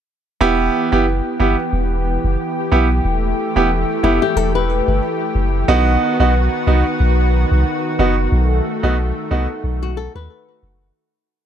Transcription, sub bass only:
0.41 E1
0.92 F#1
1.40 G1
1.73 E1
2.24 F#1
2.72 B1
3.05 E1
3.56 E1
4.04 F#1
4.36 E1
4.88 G1
5.35 F#1
5.68 B1
6.20 B1
6.67 C2
7.00 B1
7.52 C2
7.99 F#1
8.32 B1
8.83 B1
9.31 C2
9.64 B1
10.15 D#2
10.63 F#1

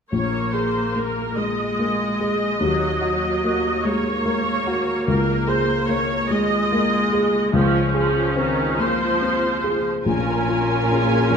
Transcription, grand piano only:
0.12 A#1
0.54 G#4
0.95 A#3
1.36 G#3
1.79 A#3
2.20 G#4
2.60 D#2
3.01 F#4
3.44 A#3
3.85 G#3
4.25 A#3
4.67 F#4
5.08 C#2
5.48 G#4
5.89 A#3
6.30 G#3
6.72 A#3
7.13 G#4
7.53 C#2
7.94 G#4
8.36 C4
8.79 A#3
9.22 C4
9.64 G#4
10.06 A#1
10.48 F4
10.91 C#4
11.31 F2

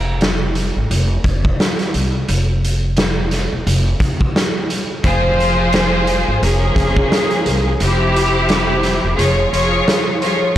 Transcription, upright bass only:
Already playing: F1
0.77 G#1
0.91 F1
1.25 F1
1.94 C2
2.29 F1
3.52 E1
3.67 F1
4.00 F1
5.04 F1
6.28 G#1
6.43 F1
6.76 F1
7.46 C2
7.81 F1
9.04 E1
9.18 F1
9.53 F1

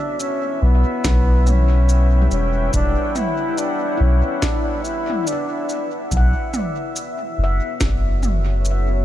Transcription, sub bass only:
0.62 B1
1.04 B1
2.31 E1
2.73 E1
4.00 B1
6.11 B1
7.38 F#1
7.81 F#1

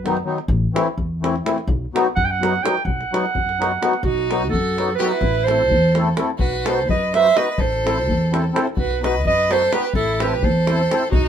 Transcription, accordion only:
0.04 D#3 F#3 B3 D#4
0.24 D#3 F#3 B3 D#4
0.73 E3 A3 C4 E4
1.21 E3 A3 C4 E4
1.45 E3 A3 C4 E4
1.93 F#3 B3 D#4 F#4
2.41 F#3 B3 D#4 F#4
2.63 F#3 B3 D#4 F#4
3.12 F#3 B3 D#4 F#4
3.59 F#3 B3 D#4 F#4
3.81 F#3 B3 D#4 F#4
4.30 F#3 B3 D#4 F#4
4.77 F#3 B3 D#4 F#4
4.99 F#3 B3 D#4 F#4
5.49 A3 C4 E4 A4
5.96 A3 C4 E4 A4
6.17 A3 C4 E4 A4
6.66 B3 D#4 F#4 B4
7.14 B3 D#4 F#4 B4
7.36 B3 D#4 F#4 B4
7.84 C4 E4 A4 C5
8.31 C4 E4 A4 C5
8.53 C4 E4 A4 C5
9.01 B3 D#4 F#4 B4
9.49 B3 D#4 F#4 B4
9.72 B3 D#4 F#4 B4
10.20 C4 E4 A4 C5
10.69 C4 E4 A4 C5
10.90 C4 E4 A4 C5

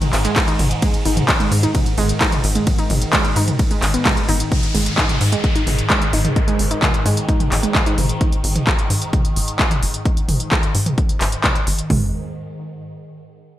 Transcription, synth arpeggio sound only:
0.25 G#3
0.48 D#4
0.82 G#3
1.05 D#4
1.40 G#3
1.63 D#4
1.98 G#3
2.21 D#4
2.55 G#3
2.79 D#4
3.13 G#3
3.36 D#4
3.71 G#3
3.94 B3
4.06 G#3
4.29 D#4
4.75 G#3
4.98 D#4
5.32 G#3
5.56 D#4
5.90 G#3
6.13 D#4
6.48 G#3
6.71 D#4
7.06 G#3
7.29 D#4
7.63 G#3
7.86 D#4
11.90 G#3

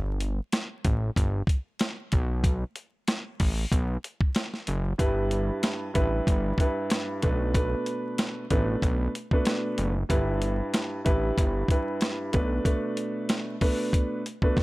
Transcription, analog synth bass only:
Already playing: G1
0.85 A1
1.17 G1
2.13 B1
3.40 A1
3.72 B1
4.68 F#1
4.99 G1
5.96 A1
6.27 G1
7.24 B1
8.51 A1
8.83 B1
9.78 F#1
10.10 G1
11.06 A1
11.38 G1
12.34 B1

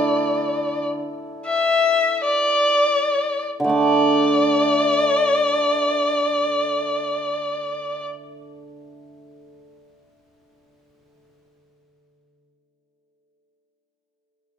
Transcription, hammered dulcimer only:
Already playing: D3 A3 D4 E4 A4
3.60 D3
3.64 A3
3.69 D4

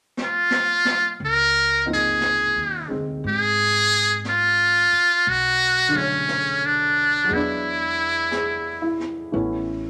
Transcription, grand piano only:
1.86 F3 A#3 C4 D#4
2.88 G#3 C4
5.89 D3 F#3
5.96 A3 C#5
7.24 F#3 G#3
7.33 B3 D4
8.31 G#4
8.82 E4
9.32 E3 A3 B3 C#4

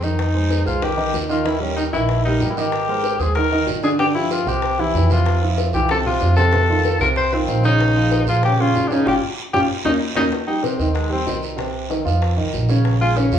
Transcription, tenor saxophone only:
0.03 D#4
0.66 F4
0.83 G4
1.30 F4
1.46 E4
1.61 C#4
1.76 D#4
1.93 E4
2.25 D#4
2.50 E4
2.57 G4
3.19 G#4
3.35 A#4
3.84 G#4
3.99 G4
4.15 E4
4.32 F4
4.48 G4
4.80 E4
5.12 F4
5.74 G4
5.91 A4
6.06 F4
6.37 A4
7.01 A#4
7.17 C5
7.34 C4
7.65 D#4
8.29 F4
8.45 G4
8.61 F4
8.88 D4
8.93 D#4
9.08 G4
9.53 G4
9.85 D#4
10.16 D#4
10.47 D#4
10.63 C4
10.95 G#3
11.12 C4
13.01 F4
13.17 C#4

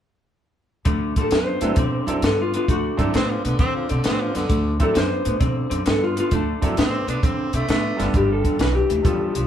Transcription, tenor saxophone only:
3.16 C4
3.31 F3
3.45 D3
3.60 C4
3.75 F3
3.91 D3
4.06 C4
4.21 F3
4.36 D3
6.79 C4
7.10 D4
7.25 C4
7.55 A3
7.70 A3

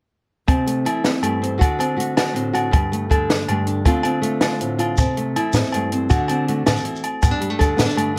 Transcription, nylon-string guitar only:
0.47 C3 C4
0.66 A3
0.85 E3 E4
1.04 C4
1.22 G2 A3
1.42 C4
1.58 D3 F#4
1.79 C4
1.96 A3 F#4
2.17 F#4
2.33 A2 C4
2.53 F#4
2.71 G2, muted nylon-string guitar stroke
2.92 A3
3.10 D3 A4
3.29 D4
3.48 G2 A3
3.67 D4
3.85 D3 A3 C4 F4
4.04 C4
4.21 A3 F4
4.42 F4
4.60 A2 C4
4.79 F4
4.98 C3 C4
5.17 A3
5.36 E3 E4
5.54 C4
5.73 G2 A3
5.92 C4
6.10 D3 F#4
6.29 C4
6.49 A3 F#4
6.66 D3
6.84 E3
7.23 G2 B3
7.31 D4
7.40 G3
7.50 A3
7.58 D3 A4
7.77 B3
7.86 D4
7.95 G2 A3

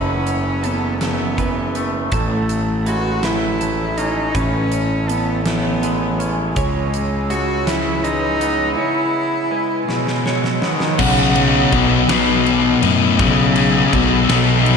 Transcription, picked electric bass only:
Already playing: F#1
2.12 A1
4.35 A1
6.56 C#2
10.99 B1
11.72 B1
12.09 B1
12.83 F#2
13.19 B1
13.93 B1
14.29 B1

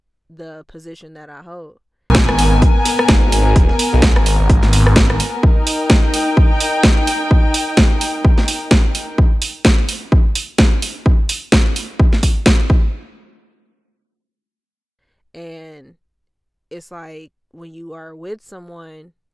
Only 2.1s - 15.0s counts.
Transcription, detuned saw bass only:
Already playing: B1
2.29 G#1
3.09 G#1
3.56 D#1
3.93 B1
4.16 G#1
4.40 G#1
4.50 G#1
4.96 G#1

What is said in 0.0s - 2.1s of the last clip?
the position that I hold.